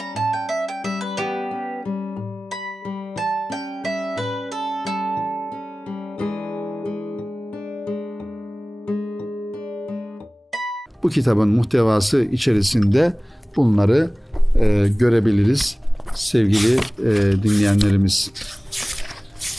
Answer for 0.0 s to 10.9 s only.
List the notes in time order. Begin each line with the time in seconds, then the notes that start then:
Already playing: G3 C#4 G4
0.00 A#5
0.15 A2 A5
0.33 G5
0.49 E5
0.68 G5
0.84 G3 E5
1.01 B4
1.17 E3 B3 G4
1.51 C#4
1.85 G3
2.16 A2
2.51 B5
2.85 G3
3.16 E3 A5
3.50 C#4 G5
3.84 G3 E5
4.16 A2 B4
4.52 A4
4.85 G3 A4
5.17 E3
5.52 C#4
5.86 G3
6.18 E2 E3 G#3 D4 G#4
6.85 G#3
7.18 E3
7.53 D4
7.87 G#3
8.20 E2
8.88 G#3
9.19 E3
9.54 D4
9.88 G#3
10.20 E2
10.53 B5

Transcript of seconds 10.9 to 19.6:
Bu kitabın muhtevası içerisinde bunları e, görebiliriz sevgili e, dinleyenlerimiz.